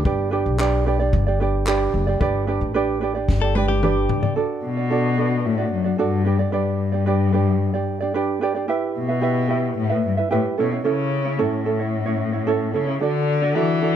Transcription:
0.05 G1 D4 G4 B4 D5, kick
0.31 D4 G4 B4 D5
0.46 B1
0.59 D4 G4 B4 D5, clap
0.86 D4 G4 B4 D5
1.00 D4 G4 D5
1.13 G1, kick
1.27 D4 G4 D5
1.40 D4 G4 B4 D5
1.67 D4 G4 B4 D5, clap
1.94 F#1
2.07 D4 G4 D5
2.20 G1 D4 G4 B4 D5, kick
2.47 D4 G4 B4 D5
2.61 A1
2.74 D4 G4 B4 D5
3.01 D4 G4 B4 D5
3.15 D4 G4 D5
3.29 G1, kick, snare
3.41 D4 G4 A4 D5
3.55 D4 G4 B4 D5, high tom
3.68 G4, high tom
3.83 D4 G4 B4 D5, mid tom
4.09 C#2, floor tom
4.23 D4 G4 D5, floor tom
4.36 D4 F#4 A4 D5
4.65 B2
4.77 D4 F#4 D5
4.90 D4 F#4 A4 D5
5.18 D4 F#4 A4 D5
5.45 A2
5.58 D4 F#4 D5
5.73 F#2
5.84 D4 F#4 D5
5.98 G2 D4 F#4 A4 D5
6.25 D4 G4 B4 D5
6.39 D4 G4 D5
6.52 G2 D4 G4 B4 D5
6.92 D4 G4 D5
7.06 D4 G4 B4 D5
7.32 D4 G4 B4 D5
7.74 D4 G4 D5
8.01 D4 G4 D5
8.14 D4 G4 B4 D5
8.41 D4 G4 B4 D5
8.55 D4 G4 D5
8.68 E4 G4 B4 E5
8.98 B2
9.08 E4 B4 E5
9.21 E4 G4 B4 E5
9.48 E4 G4 B4 E5
9.78 A2
9.89 E4 B4 E5
10.05 G2
10.17 E4 B4 E5
10.31 A2 E4 G4 B4 E5
10.58 B2 C#4 E4 A4 C#5
10.71 C#4 E4 C#5
10.84 C#3 C#4 E4 A4 C#5
11.25 C#4 E4 C#5
11.39 A2 C#4 E4 A4 C#5
11.66 C#4 E4 A4 C#5
11.79 C#4 E4 C#5
12.06 C#4 E4 C#5
12.32 C#4 E4 C#5
12.47 C#4 E4 A4 C#5
12.73 C#3 C#4 E4 A4 C#5
12.87 C#4 E4 C#5
13.01 D3 D4 F#4 A4 D5
13.42 D4 F#4 D5
13.55 E3 D4 F#4 A4 D5
13.81 D4 F#4 A4 D5

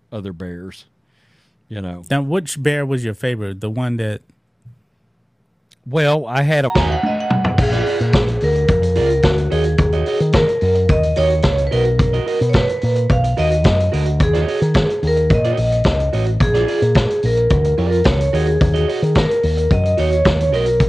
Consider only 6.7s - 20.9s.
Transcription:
6.75 D#2 F#4 C#5 D#5 G#5, kick, snare, crash
6.92 F#5
7.03 D#5, high tom
7.20 F#5
7.30 mid tom
7.44 floor tom
7.58 A#1 G#4, muted clean electric guitar stroke, kick, crash
7.73 F4 G#4 D5, snare, closed hi-hat
7.86 F4 G#4 D5, open hi-hat
8.00 A#2, muted clean electric guitar stroke, closed hi-hat
8.13 A#1, muted clean electric guitar stroke, kick, snare, closed hi-hat
8.28 muted clean electric guitar stroke, closed hi-hat
8.41 D2 A#4, open hi-hat
8.55 muted clean electric guitar stroke, closed hi-hat
8.68 F2, kick, closed hi-hat
8.82 muted clean electric guitar stroke, closed hi-hat
8.96 C#2 F4 G#4 D5, open hi-hat
9.06 A#4, muted clean electric guitar stroke, closed hi-hat
9.23 D2 F#4, kick, snare, closed hi-hat
9.37 muted clean electric guitar stroke, closed hi-hat
9.50 D#2 F#4 G#4 C#5 D#5, open hi-hat
9.64 muted clean electric guitar stroke, closed hi-hat
9.78 D#2, muted clean electric guitar stroke, kick, closed hi-hat
9.92 F#4 C#5 D#5, closed hi-hat
10.06 F#4 C#5 D#5, open hi-hat
10.20 D#3, muted clean electric guitar stroke, closed hi-hat
10.33 A#4, muted clean electric guitar stroke, kick, snare, closed hi-hat
10.47 muted clean electric guitar stroke, closed hi-hat
10.61 F#2, open hi-hat
10.75 muted clean electric guitar stroke, closed hi-hat
10.89 D#2 D#5, kick, closed hi-hat
11.03 muted clean electric guitar stroke, closed hi-hat
11.16 D#2 F#4 C#5 D#5, open hi-hat
11.30 muted clean electric guitar stroke, closed hi-hat
11.42 C#2, kick, snare, closed hi-hat
11.58 muted clean electric guitar stroke, closed hi-hat
11.67 B4
11.71 B1 F#4 A#4 D#5, open hi-hat
11.85 muted clean electric guitar stroke, closed hi-hat
11.99 muted clean electric guitar stroke, kick, closed hi-hat
12.13 F#4 A#4 D#5, closed hi-hat
12.27 F#4 A#4 D#5, open hi-hat
12.40 B2, muted clean electric guitar stroke, closed hi-hat
12.49 C#5, closed hi-hat
12.54 B4, kick, snare
12.68 muted clean electric guitar stroke, closed hi-hat
12.82 A#2, open hi-hat
12.96 muted clean electric guitar stroke, closed hi-hat
13.09 B1 F5, kick, closed hi-hat
13.24 muted clean electric guitar stroke, closed hi-hat
13.37 D#2 F#4 A#4 D#5, open hi-hat
13.51 muted clean electric guitar stroke, closed hi-hat
13.64 F#2, kick, snare, closed hi-hat
13.79 muted clean electric guitar stroke, closed hi-hat
13.92 D2 F#4 A#4 D#5, open hi-hat
14.06 muted clean electric guitar stroke, closed hi-hat
14.20 D#2 G#4, muted clean electric guitar stroke, kick, closed hi-hat
14.33 F#4 C#5 D#5, snare, closed hi-hat
14.48 F#4 C#5 D#5, open hi-hat
14.61 D#3, muted clean electric guitar stroke, closed hi-hat
14.74 muted clean electric guitar stroke, kick, snare, closed hi-hat
14.89 muted clean electric guitar stroke, closed hi-hat
15.03 D#2, open hi-hat
15.07 A#4
15.17 muted clean electric guitar stroke, closed hi-hat
15.30 A#2, muted clean electric guitar stroke, kick, closed hi-hat
15.34 D#5
15.45 F#4 C#5 D#5, closed hi-hat
15.57 A#1, muted clean electric guitar stroke, open hi-hat
15.72 muted clean electric guitar stroke, closed hi-hat
15.84 C#2, kick, snare, closed hi-hat
16.00 muted clean electric guitar stroke, closed hi-hat
16.13 A1 F#4 C#5 D#5, open hi-hat
16.26 muted clean electric guitar stroke, closed hi-hat
16.40 A#1 G#4, muted clean electric guitar stroke, kick, closed hi-hat
16.54 F4 G#4 D5, snare, closed hi-hat
16.67 F4 G#4 D5, open hi-hat
16.82 A#2, muted clean electric guitar stroke, closed hi-hat
16.95 muted clean electric guitar stroke, kick, snare, closed hi-hat
17.10 muted clean electric guitar stroke, closed hi-hat
17.23 A#1 A#4, open hi-hat
17.37 muted clean electric guitar stroke, closed hi-hat
17.50 D2, kick, closed hi-hat
17.64 muted clean electric guitar stroke, closed hi-hat
17.78 F2 F4 G#4 D5, open hi-hat
17.90 A#4, muted clean electric guitar stroke, closed hi-hat
18.04 C#2 C#5, kick, snare, closed hi-hat
18.19 muted clean electric guitar stroke, closed hi-hat
18.33 D#2 F#4 G#4 C#5 D#5, open hi-hat
18.47 muted clean electric guitar stroke, closed hi-hat
18.61 D#2, muted clean electric guitar stroke, kick, closed hi-hat
18.74 F#4 C#5 D#5, closed hi-hat
18.88 F#4 C#5 D#5, open hi-hat
19.02 D#3, muted clean electric guitar stroke, closed hi-hat
19.15 A#4, muted clean electric guitar stroke, kick, snare, closed hi-hat
19.29 muted clean electric guitar stroke, closed hi-hat
19.43 D#2, open hi-hat
19.57 muted clean electric guitar stroke, closed hi-hat
19.71 F#2 D#5, kick, closed hi-hat
19.84 muted clean electric guitar stroke, closed hi-hat
19.97 D#2 F#4 C#5 D#5, open hi-hat
20.12 muted clean electric guitar stroke, closed hi-hat
20.25 D#2, kick, snare, closed hi-hat
20.39 muted clean electric guitar stroke, closed hi-hat
20.52 B1 F#4 A#4 D#5, open hi-hat
20.66 muted clean electric guitar stroke, closed hi-hat
20.80 muted clean electric guitar stroke, kick, closed hi-hat

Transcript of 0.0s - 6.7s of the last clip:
other bears. You know. Now, which bear was your favorite? The one that Well, I had a